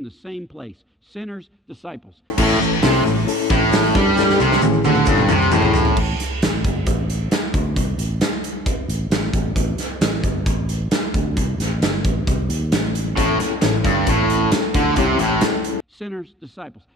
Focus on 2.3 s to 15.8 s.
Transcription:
2.38 A1 A2 C#4 E4 A4, kick, crash, shaker
2.50 shaker
2.60 A1 A2, shaker
2.73 shaker
2.83 C2 C3 C#4 E4 A4, snare, open hi-hat, shaker
3.05 A1 A2, shaker
3.18 shaker
3.27 C#4 E4 A4, open hi-hat, shaker
3.40 shaker
3.50 A1 A2, kick, shaker
3.71 C#4 E4 A4, snare, open hi-hat, shaker
3.85 shaker
3.95 G2 G3, kick, shaker
4.17 C#4 E4 A4, snare, shaker
4.30 snare, shaker
4.40 C2 C3, shaker
4.51 snare, shaker
4.62 A1 A2 C#4 E4 G#4, high tom, shaker
4.73 shaker
4.84 D2 D3, high tom, shaker
4.95 mid tom, shaker
5.06 G1 G2 C#4 E4 A4, kick, shaker
5.18 mid tom, shaker
5.29 C2 C3, mid tom, shaker
5.41 shaker
5.52 A1 A2 C#4 E4 G#4, mid tom, shaker
5.62 floor tom, shaker
5.74 floor tom, shaker
5.85 floor tom, shaker
5.97 A1, kick, crash
6.19 muted fingered electric bass stroke, snare, closed hi-hat
6.42 A1, snare, closed hi-hat
6.64 G1, kick, closed hi-hat
6.86 A1, kick, closed hi-hat
7.10 closed hi-hat
7.31 muted fingered electric bass stroke, snare, closed hi-hat
7.54 D2, kick, closed hi-hat
7.76 C2, kick, closed hi-hat
7.98 A1, closed hi-hat
8.21 snare, closed hi-hat
8.44 closed hi-hat
8.66 kick, closed hi-hat
8.88 A1, closed hi-hat
9.10 A1, snare, closed hi-hat
9.33 A1, kick, closed hi-hat
9.56 A1, kick, closed hi-hat
9.78 muted fingered electric bass stroke, snare, closed hi-hat
10.01 A1, snare, closed hi-hat
10.23 G1, kick, closed hi-hat
10.46 A1, kick, closed hi-hat
10.69 closed hi-hat
10.91 muted fingered electric bass stroke, snare, closed hi-hat
11.14 D2, kick, closed hi-hat
11.36 C2, kick, closed hi-hat
11.58 A1, snare, closed hi-hat
11.81 G1, snare, closed hi-hat
12.04 A1, kick, closed hi-hat
12.27 C2, kick, closed hi-hat
12.49 D#2, closed hi-hat
12.72 A1, snare, closed hi-hat
12.95 closed hi-hat
13.16 A1 A2 C#4 E4 A4, kick, closed hi-hat
13.40 muted distorted electric guitar stroke, muted overdriven electric guitar stroke, muted fingered electric bass stroke, snare, closed hi-hat
13.62 A1 A2 C#4 E4 A4, snare, closed hi-hat
13.84 G1 G2, kick, closed hi-hat
14.06 A1 A2 C#4 E4 A4, kick, closed hi-hat
14.30 closed hi-hat
14.52 C#4 E4 A4, muted distorted electric guitar stroke, muted overdriven electric guitar stroke, snare, closed hi-hat
14.74 D2 D3, kick, closed hi-hat
14.96 C2 C3 C#4 E4 G4, kick, closed hi-hat
15.19 A1 A2, closed hi-hat
15.41 C#4 E4 A4, snare, closed hi-hat
15.64 closed hi-hat

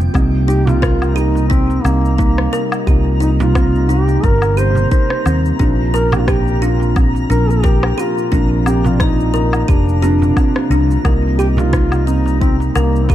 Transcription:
Already playing: C4 G5
0.00 darbuka ka, shaker
0.13 C2 C3 F3 G3 A#3 C4 D#4 A#5, kick, low woodblock, shaker
0.48 D#4 G4, shaker
0.66 C3 F3 A#3 D#4 F4, darbuka tek, darbuka dum, shaker
0.82 A#4, kick, cross-stick, shaker
1.02 low woodblock, shaker
1.11 F4
1.15 D#4 G4, shaker
1.35 darbuka ka, darbuka tek, shaker
1.48 C4 D#4, kick, shaker
1.70 darbuka ka, shaker
1.83 C2 A#3 C4, low woodblock, shaker
2.05 shaker
2.17 A#3 D#4, kick, darbuka tek, shaker
2.38 cross-stick, darbuka ka
2.52 A#4, darbuka ka, shaker
2.72 low woodblock, shaker
2.86 C2 C3 F3 A#3 D#4 G4, kick, shaker
3.20 D#4, darbuka ka, shaker
3.38 C3 F3 A#3 D#4 F4, darbuka tek, darbuka dum, shaker
3.55 C4, kick, cross-stick, low woodblock, shaker
3.75 shaker
3.89 D#4 G4, shaker
4.08 darbuka ka, darbuka tek, shaker
4.24 G1 A#4, kick, shaker
4.42 low woodblock, shaker
4.57 G4 C5, shaker
4.75 darbuka dum, shaker
4.91 D#4 C5, kick, shaker
5.10 cross-stick
5.26 D#2 C4, low woodblock, shaker
5.46 shaker
5.59 A#1 A#2 C3 F3 A#3 D4 F4, kick, shaker
5.94 A#4, shaker
6.11 C3 F3 A#3 G4, darbuka tek, darbuka dum, low woodblock, shaker
6.15 D4
6.19 F4
6.27 G4, kick, cross-stick, shaker
6.47 shaker
6.62 D4 F4, shaker
6.80 darbuka ka, darbuka tek, shaker
6.96 C4, kick, low woodblock, shaker
7.15 darbuka ka, shaker
7.30 A#1 D4 A#4, shaker
7.50 G4, shaker
7.63 A#4, kick, darbuka tek, shaker
7.83 cross-stick, darbuka ka, low woodblock
7.98 F4 G4, darbuka ka, shaker
8.18 shaker
8.32 A#1 C3 F3 A#3 D4, kick, shaker
8.66 C4 G4, low woodblock, shaker
8.84 C3 F3 A#3 F4, darbuka tek, darbuka dum, shaker
8.88 D5
9.00 D#4 D5, kick, cross-stick, shaker
9.20 shaker
9.34 A#4, shaker
9.53 darbuka ka, darbuka tek, low woodblock, shaker
9.68 F1 D4 G4, kick, shaker
9.89 shaker
10.02 C3 F3 A#3 D4, shaker
10.22 darbuka dum, shaker
10.37 C4, kick, low woodblock, shaker
10.55 C3 F3 A#3 D4, cross-stick
10.70 C2 D4, shaker
10.91 shaker
11.04 C2 C3 F3 G3 A#3 D#4 A#4, kick, low woodblock, shaker
11.38 G4, shaker
11.56 C3 F3 A#3 F4, darbuka tek, darbuka dum, shaker
11.61 D#4
11.73 D#4, kick, cross-stick, shaker
11.92 low woodblock, shaker
12.07 C4 D#4, shaker
12.26 darbuka ka, darbuka tek, shaker
12.40 C4 D#4, kick, shaker
12.60 darbuka ka, shaker
12.74 C2 A#3 A#4, low woodblock, shaker
12.96 shaker
13.03 C4
13.09 A#3 G4, kick, darbuka tek, shaker

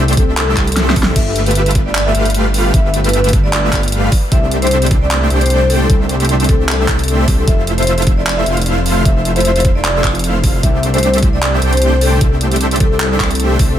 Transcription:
Already playing: C2 A3 D4 G4 C5 E5
0.08 closed hi-hat
0.13 closed hi-hat
0.17 A4, kick, closed hi-hat
0.37 A4, clap, closed hi-hat
0.57 C2 A3 D4 G4 C5, kick, clap, closed hi-hat
0.67 A4, closed hi-hat
0.72 closed hi-hat
0.76 snare, closed hi-hat
0.90 snare
0.96 C2 A3 D4, kick, open hi-hat
1.03 snare
1.07 A4
1.16 G1 A3 F4 G4 A4 B4 E5, kick, closed hi-hat, crash
1.36 closed hi-hat
1.46 B4, closed hi-hat
1.51 closed hi-hat
1.55 closed hi-hat
1.66 closed hi-hat
1.71 closed hi-hat
1.75 kick, closed hi-hat
1.86 D5
1.95 clap, closed hi-hat
2.06 E5
2.15 G1 A3 F4 G4 B4 F5, closed hi-hat
2.25 closed hi-hat
2.30 closed hi-hat
2.34 closed hi-hat
2.54 open hi-hat
2.74 G1 A3 F4 G4 B4 E5, kick, closed hi-hat
2.94 closed hi-hat
3.04 B4, closed hi-hat
3.09 closed hi-hat
3.13 B4, closed hi-hat
3.24 closed hi-hat
3.29 closed hi-hat
3.33 kick, closed hi-hat
3.44 D5
3.53 clap, closed hi-hat
3.73 G1 F4 G4, kick, clap, closed hi-hat
3.83 closed hi-hat
3.88 closed hi-hat
3.92 closed hi-hat
4.12 kick, open hi-hat
4.32 C2 A3 D4 G4 C5 E5, kick, closed hi-hat
4.51 closed hi-hat
4.62 C5, closed hi-hat
4.67 closed hi-hat
4.71 closed hi-hat
4.82 closed hi-hat
4.86 closed hi-hat
4.91 kick, closed hi-hat
5.02 D5
5.11 clap, closed hi-hat
5.30 C2 A3 D4 G4 C5 G5, closed hi-hat
5.41 C5, closed hi-hat
5.46 closed hi-hat
5.50 closed hi-hat
5.70 A4, open hi-hat
5.81 A4
5.90 C2 A3 D4 G4 C5 E5, kick, closed hi-hat
6.09 closed hi-hat
6.20 closed hi-hat
6.25 closed hi-hat
6.29 closed hi-hat
6.40 closed hi-hat
6.44 closed hi-hat
6.49 A4, kick, closed hi-hat
6.68 A4, clap, closed hi-hat
6.88 C2, kick, clap, closed hi-hat
6.99 A4, closed hi-hat
7.04 closed hi-hat
7.08 closed hi-hat
7.28 C2 A3 G4 E5, kick, open hi-hat
7.38 A4
7.48 F1 A3 E4 F4 A4 C5 E5, kick, closed hi-hat
7.67 closed hi-hat
7.78 C5, closed hi-hat
7.83 closed hi-hat
7.87 closed hi-hat
7.98 closed hi-hat
8.02 closed hi-hat
8.07 kick, closed hi-hat
8.17 D5
8.27 clap, closed hi-hat
8.37 E5
8.46 F1 A3 E4 F4 C5 F5, closed hi-hat
8.57 closed hi-hat
8.62 closed hi-hat
8.66 closed hi-hat
8.86 open hi-hat
9.05 F1 A3 E4 F4 C5 E5, kick, closed hi-hat
9.25 closed hi-hat
9.36 C5, closed hi-hat
9.40 closed hi-hat
9.45 C5, closed hi-hat
9.56 closed hi-hat
9.60 closed hi-hat
9.65 kick, closed hi-hat
9.75 D5
9.84 clap, closed hi-hat
10.04 F1 E4 F4, kick, clap, closed hi-hat
10.15 closed hi-hat
10.19 closed hi-hat
10.24 closed hi-hat
10.44 kick, open hi-hat
10.63 C2 A3 D4 G4 C5 E5, kick, closed hi-hat
10.83 closed hi-hat
10.94 C5, closed hi-hat
10.98 closed hi-hat
11.03 closed hi-hat
11.14 closed hi-hat
11.18 closed hi-hat
11.23 kick, closed hi-hat
11.33 D5
11.42 clap, closed hi-hat
11.62 C2 A3 D4 G4 C5 G5, closed hi-hat
11.73 C5, closed hi-hat
11.77 closed hi-hat
11.82 closed hi-hat
12.01 A4, open hi-hat
12.12 A4
12.21 C2 A3 D4 G4 C5 E5, kick, closed hi-hat
12.41 closed hi-hat
12.52 closed hi-hat
12.56 closed hi-hat
12.61 closed hi-hat
12.71 closed hi-hat
12.76 closed hi-hat
12.80 A4, kick, closed hi-hat
13.00 A4, clap, closed hi-hat
13.20 C2 A3 D4 G4, kick, clap, closed hi-hat
13.31 A4, closed hi-hat
13.35 closed hi-hat
13.40 closed hi-hat
13.59 C2 A3 E5, kick, open hi-hat
13.70 A4

